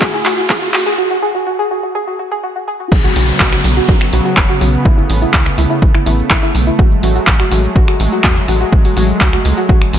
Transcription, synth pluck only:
0.01 F#4
0.14 G#4
0.26 F#4
0.38 F#4
0.50 G#4
0.62 F#4
0.74 F#4
0.86 G#4
0.98 F#4
1.11 F#4
1.22 G#4
1.35 F#4
1.47 F#4
1.59 G#4
1.71 F#4
1.83 F#4
1.95 G#4
2.07 F#4
2.19 F#4
2.32 G#4
2.43 F#4
2.56 F#4
2.68 G#4
2.80 F#4
3.04 F#4
3.16 F#4
3.40 F#4
3.53 F#4
3.77 F#4
3.89 F#4
4.13 F#4
4.25 F#4
4.49 F#4
4.61 F#4
4.85 E4
4.98 E4
5.22 E4
5.34 E4
5.58 E4
5.70 E4
5.95 E4
6.06 E4
6.30 E4
6.43 E4
6.67 E4
6.79 F#4
7.03 F#4
7.15 F#4
7.40 F#4
7.52 F#4
7.76 F#4
7.88 F#4
8.12 F#4
8.24 F#4
8.48 F#4
8.61 F#4
8.85 F#4
8.97 F#4
9.21 F#4
9.33 F#4
9.57 F#4
9.69 F#4

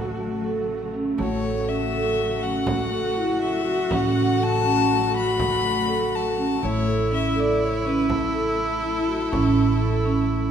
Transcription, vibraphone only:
Already playing: F#4
0.20 A3
0.44 A4
0.93 C#4
1.18 A3
1.42 A4
1.68 C#4
1.93 A4
2.42 C#4
2.92 A4
3.16 E4
3.65 F#4
3.91 C#4
4.40 A4
4.65 C#4
5.15 F#4
5.64 A3
5.89 A4
6.37 C#4
6.63 A3
6.87 A4
7.12 C#4
7.36 A4
7.85 C#4
8.34 A4
8.58 E4
9.08 F#4
9.32 C#4
9.81 A4
10.05 C#4

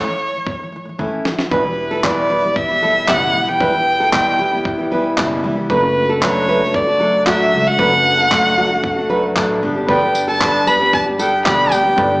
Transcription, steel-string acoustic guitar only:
0.06 A2 E3
0.33 A2 E3
0.60 A2 E3
0.72 A2 E3
0.85 A2 E3
0.98 A2 E3 A3 C#4 E4
1.25 A2 E3
1.52 E2 B2 E3 G3 B3 E4
1.64 E3 G3 B3 E4
2.04 E2 B2 E3 G3 B3 E4
2.29 E3 G3 B3 E4
2.42 E3 G3 B3 E4
2.69 E3 G3 B3 E4
2.82 E3 G3 B3 E4
3.08 E2 B2 E3 G3 B3 E4
3.34 E3 G3 B3 E4
3.47 E3 G3 B3 E4
3.60 E2 B2 E3 G3 B3 E4
3.73 E3 G3 B3 E4
4.12 E2 B2 E3 G3 B3 E4
4.38 E3 G3 B3 E4
4.51 E3 G3 B3 E4
4.77 E3 G3 B3 E4
4.91 E3 G3 B3 E4
5.17 E2 B2 E3 G3 B3 E4
5.43 E3 G3 B3 E4
5.56 E3 G3 B3 E4
5.69 F#3 A3 D4 F#4
5.82 A3 D4 F#4
6.22 F#3 A3 D4 F#4
6.47 F#3 A3 D4 F#4
6.60 A3 D4 F#4
6.87 A3 D4 F#4
6.99 F#3 A3 D4 F#4
7.26 F#3 A3 D4 F#4
7.52 F#3 A3 D4 F#4
7.65 A3 D4 F#4
7.79 F#3 A3 D4 F#4
7.92 A3 D4 F#4
8.31 F#3 A3 D4 F#4
8.57 F#3 A3 D4 F#4
8.70 A3 D4 F#4
8.96 A3 D4 F#4
9.09 F#3 A3 D4 F#4
9.36 F#3 A3 D4 F#4
9.62 G3 B3 D4 G4
9.75 G3 B3 D4 G4
9.88 G2 D3 G3 B3 D4 G4
10.01 G3 B3 D4 G4
10.41 G2 D3 G3 B3 D4 G4
10.67 G3 B3 D4 G4
10.79 G3 B3 D4 G4
11.06 G3 B3 D4 G4
11.18 G3 B3 D4 G4
11.45 G2 D3 G3 B3 D4 G4
11.70 G3 B3 D4 G4
11.83 G3 B3 D4 G4
11.96 G2 D3 G3 B3 D4 G4
12.09 G3 B3 D4 G4

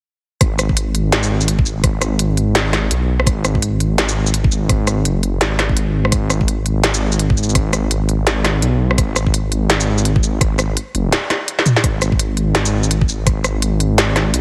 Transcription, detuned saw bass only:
0.41 G#1
1.13 G#1
1.66 G#1
2.19 G#1
2.91 B1
3.27 G#1
3.98 G#1
4.52 G#1
5.05 F#1
5.41 G#1
6.84 G#1
7.38 G#1
7.91 G#1
8.62 B1
8.98 G#1
9.69 G#1
10.23 G#1
10.94 F#1
11.84 G#1
13.09 G#1
13.62 G#1
14.34 B1

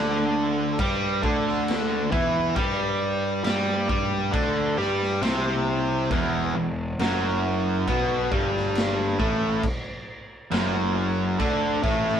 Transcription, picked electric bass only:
Already playing: D2
0.79 G2
1.23 D2
2.12 E2
2.56 G2
3.44 G2
3.89 G2
4.34 D2
4.78 G2
5.22 C2
6.11 E1
6.55 E1
6.99 F#1
7.88 B1
8.32 G1
9.20 A1
10.51 F#1
11.40 D2
11.83 A1

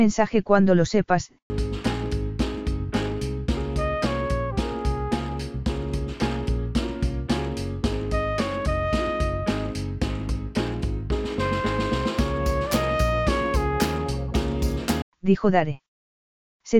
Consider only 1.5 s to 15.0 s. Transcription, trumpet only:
3.78 D#5
4.06 C#5
4.52 G4
4.59 G#4
8.12 D#5
8.40 C#5
8.67 D#5
11.39 C5
12.12 C5
12.19 C#5
12.67 D5
12.75 D#5
13.28 C#5
13.56 G#4

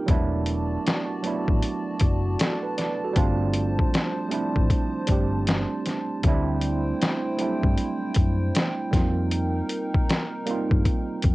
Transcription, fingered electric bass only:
0.08 E1
1.48 A1
2.01 F#1
3.17 G1
4.56 A1
5.09 G1
6.24 D2
7.64 G2
8.17 F#2
8.93 F2
10.71 G2
11.24 F2

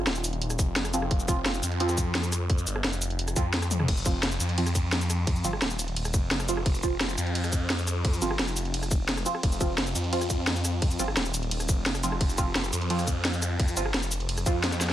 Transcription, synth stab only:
0.94 F3 C4 F4
1.28 F3 C4 F4
1.80 F3 C4 F4
3.36 F3 C4 F4
4.06 F3 C4 F4
4.58 F3 C4 F4
5.44 F3 C4 F4
6.49 F3 C4 F4
6.83 F3 C4 F4
8.22 F3 C4 F4
9.26 F3 C4 F4
9.61 F3 C4 F4
10.13 F3 C4 F4
10.99 F3 C4 F4
12.03 F3 C4 F4
12.38 F3 C4 F4
12.90 F3 C4 F4
13.77 F3 C4 F4
14.46 F3 C4 F4

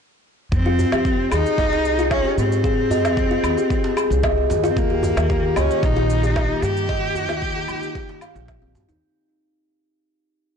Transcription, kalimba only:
0.66 F4
0.93 G4
1.32 G#4
1.58 D#5
1.99 F4
2.25 G4
2.64 G#4
2.91 D#5
3.31 F4
3.58 G4
3.97 G#4
4.23 D#5
4.64 F4
4.90 G4
5.30 G4
5.56 D#5
5.96 F4
6.23 G4
6.63 G4
6.89 D#5
7.30 F4
7.56 G4
7.96 G4
8.22 F5
8.36 F4
8.62 C4
8.89 D#4

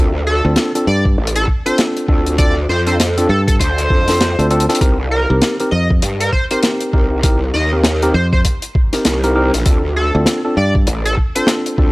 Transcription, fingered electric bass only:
0.45 D2
0.87 G2
3.29 G2
4.39 D2
5.30 C2
5.72 F2
8.14 F2
10.15 D2
10.57 G2

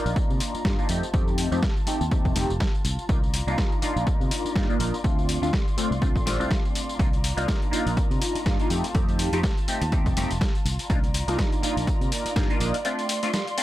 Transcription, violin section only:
Already playing: F4 D5 A#5
0.89 F4 A5
3.09 D5 A#5
5.04 C6
6.99 A#5
8.71 A5
10.90 D5 A#5
12.85 F4 C6

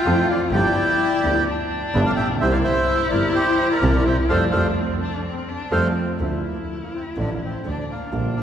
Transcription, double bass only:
0.05 F2
0.51 G1
1.23 D2
1.94 G1
2.18 A#1
2.41 C2
3.11 G1
3.82 C2
4.29 F2
4.53 F2
5.72 F2
6.20 D2
7.17 A1
7.65 D2
8.13 A#1

